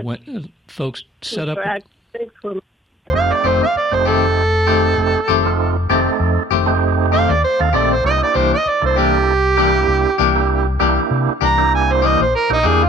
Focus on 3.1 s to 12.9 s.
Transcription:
X:1
M:4/4
L:1/16
Q:"Swing 16ths" 1/4=98
K:Fmix
V:1 name="Harmonica"
f d c f d c A8- A2- | A2 z8 f d c f d c | e d c e d c G8- G2- | G2 z4 b2 _a c e c B E _A F |]
V:2 name="Tonewheel organ"
[A,CEG]3 z2 [A,CEG]3 z2 [A,CEG]3 z2 [A,CEF]- | [A,CEF] z [A,CEA]3 z2 [A,CEG]4 z2 [A,CEA] [A,CEA] z | [B,D=EG]3 z2 [B,DEA]3 z2 [B,DEG]3 z2 [B,DEG]- | [B,D=EG] z [B,DEG]3 z2 [B,DEG]4 z2 [B,DEG] [B,DEG] z |]
V:3 name="Clean electric guitar"
z2 [E,A,CG]2 z2 [E,A,CG]2 z2 [E,A,CG]2 z2 [E,A,CG]2 | z2 [E,A,CG]2 z2 [E,A,CG]2 z2 [E,A,CG]2 z2 [E,A,CG]2 | z2 [=E,B,DG]2 z2 [E,B,DG]2 z2 [E,B,DG]2 z2 [E,B,DG]2 | z2 [=E,B,DG]2 z2 [E,B,DG]2 z2 [E,B,DG]2 z2 [E,B,DG]2 |]
V:4 name="Fingered electric bass" clef=bass
F,,, z F,,, z2 F,,,6- F,,, F,,, z F,,,2- | F,,,2 F,,, z F,, z F,,,4- F,,, E,, z E,, B,,,2 | C,, z C,, z2 C,,6- C,, C,, z C,,2- | C,,2 C,, z C, z C,,4- C,, B,,, z B,,, =E,,2 |]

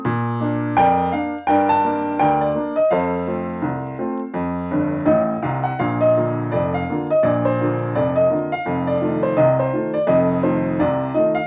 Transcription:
X:1
M:2/4
L:1/16
Q:"Swing 16ths" 1/4=84
K:Bb
V:1 name="Upright piano"
z4 [Bdg]2 f2 | [Bdg] a3 [Bdg] d2 e | [Acf]8- | [Acf]4 e2 f _g |
f e3 d f2 e | d c3 d e2 f- | f d2 c e c2 d | e2 c2 d2 e f |]
V:2 name="Upright piano" clef=bass
B,,2 [B,D]2 F,,2 [B,D]2 | G,,2 [B,D]2 D,,2 [B,D]2 | F,,2 [A,CF]2 C,,2 [A,CF]2 | F,,2 [G,,,G,,]2 [A,,,A,,]2 [C,,C,]2 |
[B,,,B,,]2 [D,B,F]2 [F,,,F,,]2 [D,B,F]2 | [B,,,B,,]2 [D,B,F]2 [F,,,F,,]2 [D,B,F]2 | [F,,,F,,]2 [E,A,F]2 [C,,C,]2 [E,A,F]2 | [F,,,F,,]2 [E,A,F]2 [C,,C,]2 [E,A,F]2 |]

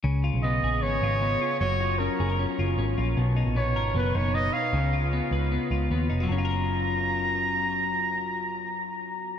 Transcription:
X:1
M:4/4
L:1/16
Q:1/4=153
K:F#
V:1 name="Trumpet"
z4 d4 c8 | c4 A4 z8 | z4 c4 B2 c2 d2 e2- | e4 z12 |
a16- | a16 |]
V:2 name="Clean electric guitar"
C,2 E2 B,2 G2 B,2 E2 B,2 E2 | F,2 E2 C2 G A C2 E2 C2 E2 | B,,2 D2 B,2 A2 B,2 D2 B,2 D2 | C,2 E2 B,2 B2 B,2 E2 B,2 D E |
[F,CEA]16- | [F,CEA]16 |]
V:3 name="Picked electric bass" clef=bass
C,,3 B,,,3 A,,,2 G,,,2 G,,,4 z2 | F,,,4- F,,, z F,,,3 z F,,,2 G,,,2 A,,,2 | B,,,3 A,,,3 G,,,2 F,,,2 F,,,4 z2 | C,,4- C,, z C,,3 z C,,2 D,,2 E,,,2 |
F,,,16- | F,,,16 |]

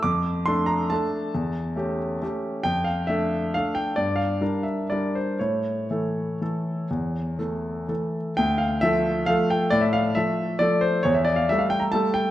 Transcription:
X:1
M:3/4
L:1/16
Q:1/4=134
K:Dm
V:1 name="Grand piano"
d'4 c'2 b2 a4- | a6 z6 | g2 f2 e4 f2 g2 | d2 f4 e2 d2 c2 |
^c12- | ^c8- c2 z2 | g2 f2 e4 f2 g2 | d e f2 e4 d2 c2 |
^c e d f e f g b a2 g2 |]
V:2 name="Grand piano"
F,,4 [A,DA]4 [A,DA]4 | E,,4 [A,^CG]4 [A,CG]4 | F,,4 [A,DA]4 [A,DA]4 | G,,4 [G,DB]4 [G,DB]4 |
A,,4 [E,A,A]4 [E,A,A]4 | E,,4 [E,A,A]4 [E,A,A]4 | D,,4 [F,A,A]4 [F,A,A]4 | A,,4 [F,A,A]4 [F,A,A]4 |
E,,4 [G,A,A]4 [G,A,A]4 |]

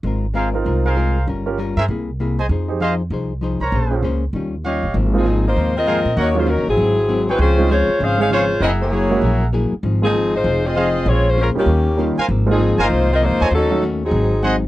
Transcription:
X:1
M:4/4
L:1/8
Q:"Swing" 1/4=196
K:Ab
V:1 name="Trumpet section"
z2 [ABcf] z2 [ABcf]3 | z3 [ABc_f] z3 [Acea] | z2 [Acef] z4 [Bcdb]- | [Bcdb]2 z4 [Gdef]2 |
z6 [ABcf] z | [Bde_g] z6 [Acd=g]- | [Acdg]2 z4 [Acdf] z | [AB_f_g]4- [ABfg] z3 |
z6 [Acef] z | z6 z [Bcfa] | z3 [Bcfa] z3 [=Ade_a] | z6 [Ace_g] z |]
V:2 name="Saxophone section"
z8 | z8 | z8 | z8 |
z [F,CEA]2 [B,EFc]2 [CFBe]3 | [B,E_Gd] [A,DFc] [_G,DEB] [G,C_FA]4 [G,C=E_c] | [A,DFc]2 [A,Fcd]2 [DAcf] [DAcf] [A,Fcd]2 | [C_FAe] [B,FAd]4 z3 |
z [F,CEA]2 [A,EFc]2 [CFAe]3 | [A,CFd] [A,DFc] [A,DFB] [E,B,DG]4 z | z [F,CEA]2 [B,EFc]2 [CFBe] [B,EFc]2 | [_G,DE=A]2 z [G,CE_A]4 z |]
V:3 name="Grand piano"
z3 [CEFB]3 z2 | z [DFGB] z6 | z [EGAc] z6 | z [DFAc] z6 |
z [A,B,CEF] z6 | z [_G,B,DEF] z6 | z [A,CDEF] z3 [A,CDEA] z2 | z3 [A,B,D_F_G] z4 |
z [A,B,CEF] z6 | z3 [G,B,DEF] z2 [G,B,DEF] z | z [A,B,CEF] z6 | z [_G,=A,DE_G] z6 |]
V:4 name="Hollow-body jazz guitar"
[A,CFB] z [A,CFB] z [A,CFB] z [A,CFB] z | [G,DFB] z [G,DFB] z [C,B,=EA] z [C,B,EA] z | [F,EAc] z [F,EAc] z [F,EAc] z [F,EAc] z | [B,DAc] z [B,DAc] z [E,G,DF] z [E,G,DF] z |
[A,,F,B,C] z [A,,F,B,C] z [A,,F,B,C] z [A,,F,B,C] z | [E,B,D_G] z [E,B,DG] z [A,,_G,C=E] z [A,,G,CE] z | [D,F,A,C] z [D,F,A,C] z [D,F,A,C] z [D,F,A,C] z | [_G,B,_FA] z [G,B,FA] z [G,B,FA] z [G,B,FA] z |
[A,,F,CE] z [A,,F,CE] z [F,CEA] z [F,CEA] z | [B,DAc] z [B,DAc] z [E,B,DG] z [E,B,DG] z | [A,,F,B,C] z [A,,F,B,C] z [A,,F,B,C] z [A,,F,B,C] z | [E,=A,D_G] z [E,A,DG] z [_A,,_G,CE] z [A,,G,CE] z |]
V:5 name="Upright bass" clef=bass
A,,,4 C,,4 | G,,,3 G,, C,,4 | F,,4 C,,3 C,, | B,,,2 D,,2 E,,3 G,,, |
A,,,4 E,,3 B,, | E,,2- (3E,, D,, =A,,, _A,,,4 | D,,3 z A,,,4 | _G,,,4 B,,,3 z |
A,,,4 F,,,4 | B,,,3 z E,,3 z | A,,,3 G,,, C,,2- (3C,, E,, _F,, | E,,4 A,,,4 |]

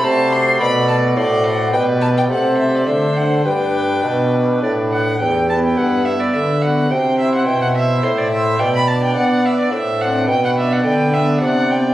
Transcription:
X:1
M:3/4
L:1/16
Q:1/4=106
K:G
V:1 name="Violin"
c4 d4 c4 | B4 A4 c4 | B8 d2 f2 | g2 a g f2 e d e2 f2 |
g2 e f g f e2 c d e2 | g b a g f2 e d e2 f2 | g f e f g2 e2 f2 g2 |]
V:2 name="Violin"
a2 c'2 b2 a2 d2 f2 | g2 a g f2 e d e2 f2 | g8 z4 | G4 A4 B4 |
c4 e8 | d8 c4 | B4 B4 d4 |]
V:3 name="Pipe organ"
[A,Fd]12 | [B,Gd]4 [A,Gc]4 [A,Dc]4 | [DB]12 | z2 [B,EB]4 [B,EB]2 z2 [B,FB]2 |
z2 [Ec]4 [Ec]4 [Ec]2 | z2 [Dd]4 [Dd]2 z2 [CDd]2 | z2 [B,Dd]4 [B,Dd]4 [B,Dd]2 |]
V:4 name="Pipe organ" clef=bass
C,4 B,,4 A,,4 | B,,4 C,4 D,4 | G,,4 B,,4 A,,4 | E,,4 G,,4 D,4 |
C,4 B,,4 A,,4 | B,,4 B,4 A,,4 | B,,4 D,4 C,4 |]
V:5 name="Bassoon" clef=bass
C,4 B,,4 A,,4 | B,,4 C,4 D,4 | G,,4 B,,4 A,,4 | E,,4 G,,4 D,4 |
C,4 B,,4 A,,4 | B,,4 B,4 A,,4 | B,,4 D,4 C,4 |]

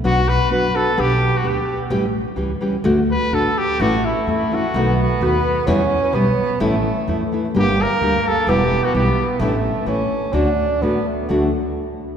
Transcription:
X:1
M:2/4
L:1/16
Q:1/4=129
K:D
V:1 name="Trumpet"
F2 B2 B2 A2 | G3 F G3 z | z8 | z2 B2 A2 G2 |
F2 E2 E2 F2- | F2 F2 B3 z | z8 | z8 |
G2 _B4 A2 | G3 F G3 z | z8 | z8 |
z8 |]
V:2 name="Nylon-string guitar"
[B,,F,B,DFB]2 z2 [B,DFB]2 [B,DFB]2 | [B,DGB]2 z2 [B,DGB]2 z2 | [A,,E,G,CG]2 z2 [E,G,CG]2 [E,G,CG]2 | [D,A,DF]2 z2 [D,A,DF]2 z2 |
[A,,E,A,CE]2 z2 [E,A,CE]2 [E,A,CE]2 | [B,,^D,A,B,F]2 z2 [D,A,B,F]2 z2 | [E,,B,,E,G,B,E]2 z2 [E,G,B,E]2 z2 | [A,,E,A,CE]2 z2 [E,A,CE]2 [E,A,CE]2 |
[G,,D,G,_B,DG]2 z2 [G,B,DG]2 z2 | [E,,B,,E,G,B,E]2 z2 [E,G,B,E]2 z2 | [A,,E,A,DE]2 z2 [E,A,CE]2 z2 | [D,A,DF]2 z2 [D,A,DF]2 z2 |
[D,A,DF]2 z6 |]
V:3 name="Tenor saxophone"
z8 | z8 | z8 | z8 |
A,8 | B,8 | C4 B,4 | A,6 z2 |
_B,8 | B,8 | A,4 C4 | D4 B,2 A,2 |
A,2 z6 |]
V:4 name="Upright bass" clef=bass
B,,,4 F,,2 z2 | B,,,4 D,,2 z2 | A,,,4 C,,2 z2 | D,,4 A,,,2 z2 |
A,,,4 E,,2 z2 | B,,,4 ^D,,2 z2 | E,,4 B,,,2 z2 | A,,,4 E,,2 z2 |
G,,,4 D,,2 z2 | E,,,4 B,,,2 z2 | A,,,4 A,,,2 z2 | D,,4 A,,,2 z2 |
D,,2 z6 |]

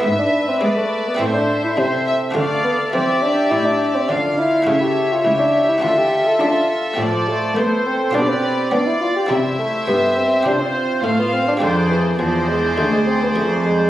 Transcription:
X:1
M:4/4
L:1/16
Q:1/4=104
K:Ddor
V:1 name="Violin section"
e4 e12 | f4 e8 f4 | ^c8 A8 | c8 B4 d4 |
c12 c4 | d4 d12 |]
V:2 name="Violin section"
e4 d4 c4 c2 e2 | d4 d8 f4 | e4 e12 | d4 c4 d4 d4 |
e8 c4 f4 | c4 c12 |]
V:3 name="Viola section"
B8 A4 A4- | A4 G8 F4 | A4 G4 F8 | A4 A4 G4 F4 |
E4 G4 F4 F4 | _A4 A12 |]
V:4 name="Bassoon"
B, D2 C B, A,2 B, C D2 E C4 | A,2 B,2 C2 D2 E D2 C D2 E2- | E G2 F E D2 E F G2 A F3 z | F,2 A,2 B,2 C2 D C3 D E F G |
G,2 A,2 B,2 C2 D C3 A, B, C D | D,2 E,2 F,2 _A,2 =A, _A, C B, =A,2 _A,2 |]
V:5 name="Harpsichord"
[B,E]8 [A,CE]8 | [A,DF]16 | [A,E]8 [A,DF]8 | [A,CF]8 [DF]8 |
[CE]8 [CD]8 | [_A,CD]16 |]
V:6 name="Harpsichord" clef=bass
^G,,4 ^G,4 A,,4 C,4 | D,4 E,4 A,,4 D,4 | ^C,4 ^C,,4 D,4 D4 | A,,4 A,4 B,,4 B,4 |
C,4 G,,4 C,4 A,,4 | F,,4 E,,4 D,,4 F,,4 |]
V:7 name="Cello section" clef=bass
^G,,4 ^G,4 A,,4 C,4 | D,4 E,4 A,,4 D,4 | ^C,4 ^C,,4 D,4 D4 | A,,4 A,4 B,,4 B,4 |
C,4 G,,4 C,4 A,,4 | F,,4 E,,4 D,,4 F,,4 |]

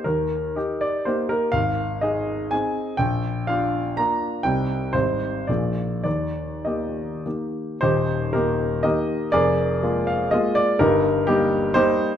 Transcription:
X:1
M:3/4
L:1/8
Q:1/4=121
K:Eb
V:1 name="Grand piano"
B3 d c B | f2 e2 a2 | g2 f2 b2 | g2 c2 d2 |
d2 e2 z2 | [EGc]2 [EGB]2 [GBe]2 | [ABd]3 f e d | [EGB]2 [B,EG]2 [EGc]2 |]
V:2 name="Grand piano"
E,,2 [EG]2 [B,EG]2 | A,,,2 [EA]2 [CEA]2 | B,,,2 [DF]2 [B,DF]2 | [C,,G,CE]2 [A,,,G,CE]2 [B,,,F,B,A]2 |
E,,2 [B,G]2 [E,B,G]2 | [E,,,E,,]2 [E,B,]2 [E,B,]2 | [F,,,F,,]2 [A,B,F]2 [A,B,F]2 | [G,,,G,,]2 G,2 [G,B,]2 |]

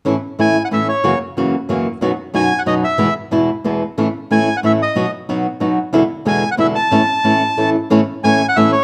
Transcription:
X:1
M:3/4
L:1/16
Q:1/4=184
K:A
V:1 name="Bandoneon"
z4 g3 f e2 c2- | c2 z8 z2 | z4 g3 f ^d2 e2- | e2 z8 z2 |
z4 g3 f e2 ^d2- | ^d2 z8 z2 | z4 g3 f e2 a2- | a8- a2 z2 |
z4 g3 f e2 c2 |]
V:2 name="Nylon-string guitar"
[A,,E,A,CE]2 z2 [A,,E,A,CE]2 z2 [A,,E,A,CE]2 z2 | [F,,C,E,^A,CF]2 z2 [F,,C,E,A,CF]2 z2 [F,,C,E,A,CF]2 z2 | [F,,B,,F,B,^DF]2 z2 [F,,B,,F,B,DF]2 z2 [F,,B,,F,B,DF]2 z2 | [E,,B,,E,G,B,E]2 z2 [E,,B,,E,G,B,E]2 z2 [E,,B,,E,G,B,E]2 z2 |
[A,,E,A,CE]2 z2 [A,,E,A,CE]2 z2 [A,,E,A,CE]2 z2 | [B,,F,B,^DF]2 z2 [B,,F,B,DF]2 z2 [B,,F,B,DF]2 z2 | [E,,B,,D,G,B,E]2 z2 [E,,B,,D,G,B,E]2 z2 [E,,B,,D,G,B,E]2 z2 | [A,,E,A,CE]2 z2 [A,,E,A,CE]2 z2 [A,,E,A,CE]2 z2 |
[A,,E,A,CE]2 z2 [A,,E,A,CE]2 z2 [A,,E,A,CE]2 z2 |]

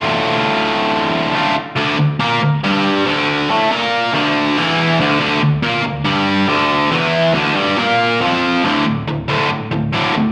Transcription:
X:1
M:4/4
L:1/8
Q:1/4=140
K:Dm
V:1 name="Overdriven electric guitar" clef=bass
[D,,A,,D,A,F]6 [D,,A,,D,A,F] z | [D,,D,] D,, [B,,B,] D,, [G,,G,]2 [D,,D,]2 | [A,,A,] [B,,B,]2 [D,,D,]2 [E,,E,]2 [D,,D,] | [D,,D,] D,, [B,,B,] D,, [G,,G,]2 [D,,D,]2 |
[E,,E,]2 [D,,D,] [G,,G,] [B,,B,]2 [F,,F,]2 | [D,,A,,D,] [D,,A,,] [D,,A,,] [D,,A,,D,] [D,,A,,] [D,,A,,] [D,,A,,D,] [D,,A,,] |]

